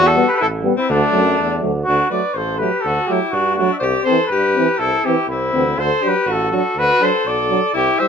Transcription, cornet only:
0.07 0.29 A4 medium
0.28 0.38 A4 medium
0.28 0.32 B4 medium
0.36 0.41 B4 medium
0.42 0.47 A4 medium
0.79 0.91 E4 medium
0.90 1.62 D4 loud
1.84 2.08 F#4 loud
2.11 2.36 D5 medium
2.34 2.57 C5 medium
2.57 2.83 B4 medium
2.81 3.08 A4 loud
3.07 3.32 G4 medium
3.30 3.55 F#4 medium
3.55 3.72 F#4 medium
3.73 3.79 E5 medium
3.77 4.03 D5 loud
4.04 4.26 C5 medium
4.27 4.79 B4 medium
4.78 5.06 A4 medium
5.05 5.28 G4 medium
5.29 5.81 E4 medium
5.79 6.09 C5 loud
6.08 6.33 B4 medium
6.32 6.54 A4 medium
6.56 6.80 A4 medium
6.79 7.05 B4 loud
7.04 7.29 C5 medium
7.27 7.75 D5 medium
7.76 8.01 G4 loud
7.99 8.08 E5 loud

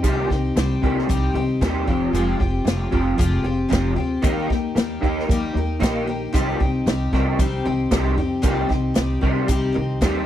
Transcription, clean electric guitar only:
0.03 0.28 C3 medium
0.03 0.29 D#3 medium
0.03 0.29 G3 medium
0.29 0.54 C3 medium
0.29 0.54 D#3 medium
0.56 0.80 C3 medium
0.56 0.80 D#3 medium
0.82 1.07 C3 medium
0.82 1.07 D#3 medium
0.82 1.08 G3 medium
1.09 1.33 C3 medium
1.09 1.33 D#3 medium
1.35 1.59 C3 medium
1.35 1.59 D#3 medium
1.61 1.86 C3 medium
1.61 1.86 D#3 medium
1.61 1.87 G3 loud
1.87 2.12 F2 medium
1.87 2.12 C3 medium
1.87 2.13 F3 loud
2.13 2.38 F2 medium
2.13 2.38 C3 medium
2.13 2.39 F3 medium
2.39 2.63 F2 medium
2.39 2.63 C3 medium
2.65 2.89 F2 medium
2.65 2.89 C3 medium
2.91 3.16 F2 medium
2.91 3.17 C3 medium
2.91 3.17 F3 loud
3.18 3.42 F2 medium
3.18 3.42 C3 medium
3.44 3.68 F2 medium
3.44 3.68 C3 medium
3.69 3.94 F2 medium
3.69 3.95 C3 medium
3.69 3.96 F3 medium
3.96 4.20 F2 medium
3.96 4.21 C3 medium
4.22 4.48 D#3 medium
4.22 4.48 A#3 medium
4.22 4.48 D#4 medium
4.49 4.73 D#3 medium
4.49 4.73 A#3 medium
4.75 4.99 D#3 medium
4.75 4.99 A#3 medium
5.01 5.26 D#3 medium
5.01 5.26 A#3 medium
5.01 5.27 D#4 medium
5.27 5.52 D#3 medium
5.27 5.52 A#3 medium
5.54 5.78 D#3 medium
5.54 5.78 A#3 medium
5.80 6.05 D#3 medium
5.80 6.05 A#3 medium
5.80 6.05 D#4 medium
6.06 6.30 D#3 medium
6.06 6.30 A#3 medium
6.33 6.58 C3 medium
6.33 6.58 D#3 medium
6.33 6.58 G3 medium
6.60 6.84 C3 medium
6.60 6.84 D#3 medium
6.87 7.10 C3 medium
6.87 7.10 D#3 medium
7.13 7.37 C3 medium
7.13 7.38 D#3 medium
7.13 7.38 G3 medium
7.39 7.63 C3 medium
7.39 7.63 D#3 medium
7.65 7.89 C3 medium
7.65 7.89 D#3 medium
7.91 8.16 C3 medium
7.91 8.16 D#3 medium
7.91 8.16 G3 medium
8.17 8.41 C3 medium
8.17 8.41 D#3 medium
8.43 8.67 C3 medium
8.43 8.68 D#3 medium
8.43 8.68 G3 medium
8.69 8.93 C3 medium
8.69 8.93 D#3 medium
8.95 9.19 C3 medium
8.95 9.20 D#3 medium
9.22 9.47 C3 medium
9.22 9.47 D#3 medium
9.22 9.47 G3 medium
9.48 9.72 C3 medium
9.48 9.72 D#3 medium
9.75 9.99 C3 medium
9.75 9.99 D#3 medium
10.02 10.26 C3 medium
10.02 10.26 D#3 medium
10.02 10.26 G3 medium

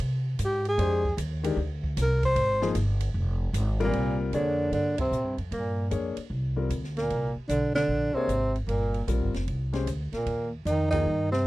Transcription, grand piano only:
0.78 1.01 G#3 medium
0.78 1.02 D4 medium
0.78 1.02 G4 medium
0.78 1.02 C5 medium
1.43 1.56 D#3 medium
1.43 1.56 G#3 medium
1.43 1.56 D4 medium
1.43 1.56 G4 medium
2.62 2.74 F3 medium
2.62 2.74 A#3 medium
2.62 2.74 D#4 medium
2.62 2.74 G#4 medium
3.80 4.30 G3 medium
3.80 4.30 C4 medium
3.80 4.30 F4 medium
3.80 4.30 A#4 loud
4.33 4.93 A#3 medium
4.33 4.94 D4 medium
4.33 4.94 G#4 medium
4.33 4.94 C#5 medium
5.90 6.14 A#3 medium
5.90 6.14 D4 medium
5.90 6.15 G#4 medium
5.90 6.15 C#5 medium
6.56 6.69 G3 medium
6.56 6.69 C4 medium
6.56 6.69 F4 soft
6.56 6.69 A#4 medium
8.15 8.28 A#3 medium
8.15 8.28 D4 medium
8.15 8.28 G#4 medium
8.15 8.28 C#5 medium
9.07 9.32 G3 medium
9.07 9.31 C4 medium
9.07 9.32 F4 medium
9.07 9.32 A#4 medium
9.73 9.86 G#3 medium
9.73 9.86 C#4 medium
9.73 9.86 G4 medium
9.73 9.86 C5 medium
10.92 11.05 F3 medium
10.92 11.05 A#3 medium
10.92 11.05 D#4 medium
10.92 11.05 G#4 medium

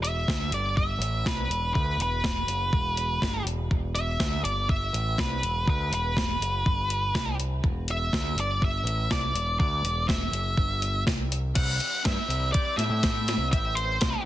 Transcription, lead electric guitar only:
0.03 0.54 E5 medium
0.54 0.77 D5 medium
0.77 1.27 E5 medium
1.27 1.73 B4 medium
1.74 2.00 B4 medium
2.02 3.44 B4 medium
3.95 4.41 E5 medium
4.44 4.67 D5 medium
4.70 5.20 E5 medium
5.20 5.65 B4 medium
5.70 5.91 B4 medium
5.94 7.36 B4 medium
7.91 8.40 E5 loud
8.40 8.64 D5 medium
8.64 9.12 E5 loud
9.12 9.59 D5 medium
9.60 10.08 D5 medium
10.08 11.03 E5 medium
11.56 12.01 F#5 medium
12.06 12.52 E5 medium
12.52 12.77 D5 medium
12.77 13.47 E5 medium
13.52 13.75 E5 medium
13.75 14.21 C5 medium

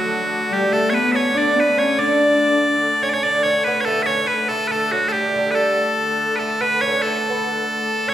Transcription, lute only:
0.00 0.26 F#3 medium
0.52 0.73 G3 medium
0.73 1.14 A3 medium
1.14 1.36 C#4 medium
1.35 1.78 D4 medium
1.77 1.99 C#4 medium
1.98 2.99 D4 medium
3.03 3.13 C#4 medium
3.14 3.25 C#4 medium
3.25 3.47 D4 medium
3.46 3.67 C#4 medium
3.67 3.87 B3 medium
3.87 4.07 A3 medium
4.08 4.23 C#4 medium
4.24 4.29 C#4 medium
4.29 4.50 B3 medium
4.51 4.70 A3 medium
4.71 4.93 A3 medium
4.93 5.12 F#3 medium
5.14 5.28 G3 medium
5.29 5.35 A3 soft
5.36 5.74 G3 medium
6.40 6.61 A3 medium
6.61 6.82 B3 medium
6.82 6.86 C#4 medium
6.88 6.91 C#4 medium
6.92 7.03 C#4 medium
7.04 7.29 A3 medium
7.30 7.49 B3 medium
8.07 8.12 C#4 medium

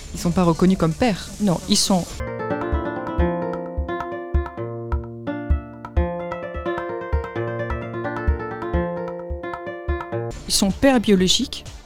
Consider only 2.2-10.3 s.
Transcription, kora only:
2.20 3.25 A#2 medium
2.20 3.34 C5 medium
2.20 3.14 D5 medium
2.20 2.68 E5 medium
2.20 2.80 F5 medium
2.20 2.63 G5 medium
2.27 3.41 A#4 medium
2.39 3.48 A4 medium
2.50 2.85 D4 medium
2.50 3.92 G4 medium
2.62 3.14 F4 medium
2.74 3.08 E4 medium
2.85 4.53 D4 medium
2.96 4.76 C4 medium
3.08 3.94 E4 medium
3.19 4.64 F3 medium
3.42 4.69 A#4 medium
3.88 4.34 F4 medium
4.12 5.22 D5 medium
4.34 5.57 F4 medium
4.57 6.02 A#2 medium
5.27 6.95 D4 medium
5.27 6.20 F5 medium
5.51 6.26 E5 medium
5.97 7.41 F3 medium
6.20 6.60 F5 medium
6.31 6.54 E5 medium
6.43 6.66 D5 medium
6.54 7.58 E5 medium
6.66 7.76 F4 medium
6.66 7.35 D5 medium
6.77 7.01 C5 medium
6.89 7.12 A#4 medium
7.01 7.23 C5 medium
7.12 8.23 A#4 medium
7.24 7.47 C5 medium
7.36 8.79 A#2 medium
7.36 7.59 D5 medium
7.47 8.66 C5 medium
7.59 8.70 D5 medium
7.70 8.00 E5 medium
7.82 8.82 F5 medium
7.94 8.62 F4 medium
8.04 9.72 D4 medium
8.04 8.50 G4 medium
8.17 8.39 A4 medium
8.28 8.97 A#4 medium
8.39 9.03 A4 medium
8.51 9.92 G4 medium
8.62 9.43 F4 medium
8.74 10.18 F3 medium
8.97 10.24 A#4 medium
9.43 9.88 F4 medium
9.66 10.31 D5 medium
9.89 10.31 F4 medium
10.12 10.31 A#2 medium

